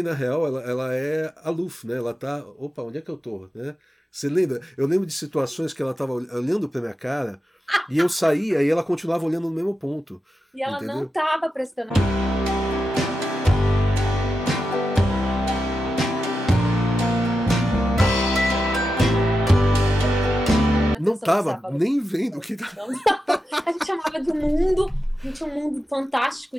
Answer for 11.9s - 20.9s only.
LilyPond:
<<
  \new Staff \with { instrumentName = "Mandolin" } { \time 3/4 \key c \major \tempo 4 = 119 r2. | r2. | r2. | r2 d''4 |
e''8. e''8. g''8 e''4 | d''2 d''4 | }
  \new Staff \with { instrumentName = "Upright piano" } { \time 3/4 \key c \major r2. | r2. | r2. | r2. |
<e' b' c''>8 r8 <e' b' c''>8 r8 <e' b' c''>8 r8 | <g' a' b'>8 r8 <g' a' d''>8 r8 <g' a' b'>8 r8 | }
  \new Staff \with { instrumentName = "Steel-string acoustic guitar" } { \time 3/4 \key c \major <c g d' e' g'>4 <g d' e' g'>8 <d' e' g'>8 <g d' e' g'>8 <d' e' g'>8 | <g, d a b d' g'>4 <a b d' g'>4 <a b d' g'>8 <a b d' g'>8 | <c g d' e' g'>4 <g d' e' g'>4 <g d' e' g'>8 <d' e' g'>8 | <bes, d f bes d' bes'>4 <f bes d' bes'>8 <f bes d' bes'>8 <f bes d' bes'>4 |
<c g e' g'>4 <g e' g'>4 <g e' g'>4 | <g, d g b d' a'>4 <g b d' a'>8 <g b d' a'>8 <g b d' a'>4 | }
  \new Staff \with { instrumentName = "Overdriven electric guitar" } { \time 3/4 \key c \major <c e g c' g'>2. | <g, d g b d' g'>2. | <c e g c' e'>2. | <bes, d bes d' f'>2. |
<c e g c' g'>8 <g c' g'>8 <e g c' g'>4 <c e g c' g'>8 <g c' g'>8 | <g, d g b d' g'>8 <g b d' g'>8 <g b d' g'>4 <g, d g b d' g'>8 <g b d' g'>8 | }
  \new Staff \with { instrumentName = "Fingered electric bass" } { \clef bass \time 3/4 \key c \major c,2 r4 | g,,2 r4 | c,2 r4 | bes,,2 bes,,8 c,8 |
c,2 a,,4 | g,,2 d,4 | }
  \new DrumStaff \with { instrumentName = "Drums" } \drummode { \time 3/4 <bd cymr>4 cymr4 <cymr sn>8 cymr8 | <bd cymr>4 cymr4 <cymr sn>4 | <bd cymr>4 cymr4 <cymr sn>8 cymr8 | <bd cymr>4 cymr4 <cymr sn>4 |
<cymc bd>4 cymr4 <cymr sn>4 | <bd cymr>8 cymr8 cymr4 <cymr sn>4 | }
>>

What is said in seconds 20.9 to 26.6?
atenção. Não tava, nem vendo o que tava. A gente chamava de mundo, a gente tinha um mundo fantástico